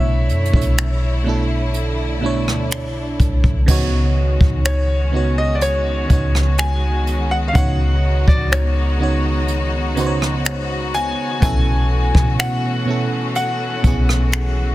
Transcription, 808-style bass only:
Already playing: B1
0.30 F#2
0.54 B1
2.48 D2
2.84 B1
3.20 B1
3.44 B1
3.68 C#2
4.41 C#2
6.10 C#2
7.55 C#2
8.28 C#2
11.42 B1
12.15 B2
13.84 B1

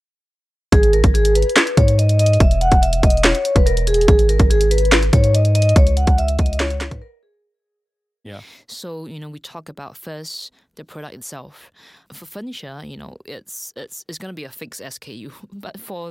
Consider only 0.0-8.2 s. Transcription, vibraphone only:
0.72 G#4
0.93 A#4
1.14 G#4
1.35 B4
1.77 C#5
1.98 D#5
2.19 D#5
2.40 E5
2.61 F#5
2.82 E5
3.03 D#5
3.24 C#5
3.56 B4
3.66 A#4
3.87 G#4
4.08 G#4
4.29 A#4
4.50 G#4
4.71 B4
5.13 C#5
5.34 D#5
5.55 D#5
5.76 C#5
5.97 F#5
6.18 E5
6.39 D#5
6.60 C#5
6.91 B4
7.02 A#4
7.23 G#4

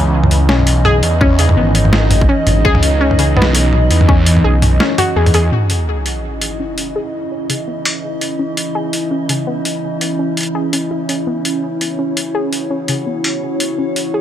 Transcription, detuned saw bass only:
Already playing: C#2
0.49 B1
1.03 E2
1.57 G#1
2.47 G#1
2.65 C#2
3.37 B1
3.90 E2
4.44 B1
5.16 E2

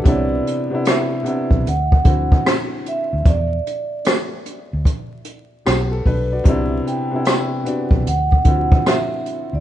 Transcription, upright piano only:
0.04 C3 B3 D4
0.09 E4
0.70 C3 B3 D4
0.75 E4
1.23 C3 B3 D4
1.28 E4
2.04 D3 C4 E4
2.09 F#4
5.66 B3 G4
5.91 A4
6.07 D4 B4
6.32 F#4 D5
6.44 C3 B3 D4
6.49 E4
7.11 C3 B3 D4
7.16 E4
7.64 C3 B3 D4
7.68 F#4
8.45 D3 C4 E4
8.49 F4
8.56 F#4

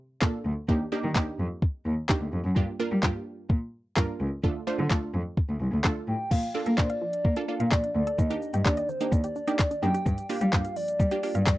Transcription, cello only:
0.22 A#2
0.45 D2
0.69 D#2
1.04 D#3
1.16 D#2
1.39 F2
1.86 D#2
2.21 D2
2.33 F2
2.44 F#2
2.56 G2
2.91 G3
3.03 G2
3.50 A#2
3.97 G2
4.20 C#2
4.44 D2
4.79 D3
4.91 D2
5.14 F2
5.49 D2
5.61 C2
5.73 D2
5.85 D2
6.08 A2
6.31 A#2
6.66 A#3
6.78 A#2
7.25 A#3
7.60 A#2
7.72 A#2
7.95 D2
8.19 D#2
8.54 G2
8.66 D#2
9.12 D#2
9.83 F#2
10.06 G2
10.41 G3
10.53 G2
11.00 G3
11.35 G2
11.47 G2

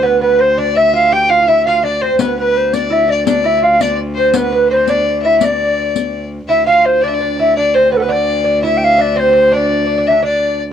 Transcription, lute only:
0.03 B3
0.21 B3
0.39 C4
0.58 D4
0.76 E4
0.93 F4
1.12 G4
1.29 F4
1.42 F4
1.48 E4
1.67 F4
1.83 D4
2.03 C4
2.20 B3
2.73 D4
2.90 E4
3.08 D4
3.26 D4
3.44 E4
3.62 F4
3.81 D4
4.17 C4
4.34 B3
4.52 B3
4.71 C4
4.89 D4
5.25 E4
5.43 D4
6.49 E4
6.67 F4
7.03 D4
7.20 D4
7.39 E4
7.57 D4
7.74 C4
7.92 B3
8.00 B3
8.08 D4
8.44 D4
8.63 E4
8.98 D4
9.16 C4
9.33 C4
9.52 D4
9.86 D4
9.98 D4
10.10 D4
10.23 D4

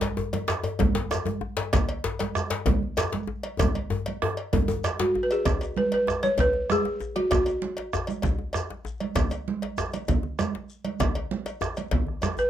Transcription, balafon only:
5.00 F#4
5.23 B4
5.32 G#4
5.78 B4
5.94 B4
6.23 C#5
6.40 B4
6.72 G#4
7.16 F#4
7.31 F#4
12.39 B4

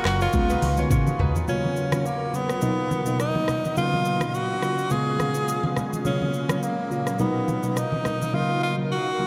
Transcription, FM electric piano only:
0.05 C#3 F#3 A#3 F4
0.34 C#3 G#3 B3 F4
0.78 C#3 G#3 B3 F4
1.48 C#3 F#3 A#3 F4
1.92 C#3 F#3 A#3 F4
2.33 C#3 F#3 A#3 F4
2.62 B2 F#3 D#4 A#4
3.06 B2 F#3 A#3 D#4
3.35 B2 F#3 A#3 D#4
3.76 C#3 F#3 A#3 F4
4.21 C#3 F#3 A#3 F4
4.62 C#3 F#3 A#3 F4
4.90 C#3 G#3 B3 F4
5.35 C#3 G#3 B3 F4
5.63 C#3 G#3 B3 F4
6.05 C#3 F#3 A#3 F4
6.49 C#3 F#3 A#3 F4
6.90 C#3 F#3 A#3 F4
7.19 B2 F#3 D#4 A#4
7.63 B2 F#3 A#3 D#4
8.33 C#3 F#3 A#3 F4
8.78 C#3 F#3 A#3 F4
9.19 C#3 F#3 A#3 F4

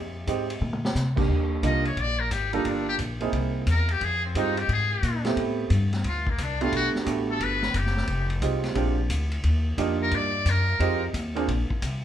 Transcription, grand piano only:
0.27 G#3 C4 D#4 G4
1.16 D#2 G3 A#3 D4 G4
1.63 G3 A#3 D4 D#4 F4
2.53 G3 A#3 D4 F4 A4
3.21 A#3 C4 D#4 E4 G#4
4.36 G#3 C4 D#4 F4 G4
5.25 A3 B3 C4 E4 G4
6.61 A3 B3 D4 F#4 G4
7.05 A3 B3 D4 F#4 G4
8.42 G#3 C4 D#4 F4 G4
8.75 G#3 C4 D4 F4 G4
9.78 A#3 D4 D#4 F4 G4
10.80 G#3 C4 D#4 F4 G4
11.35 A#3 C4 D4 F4 G#4

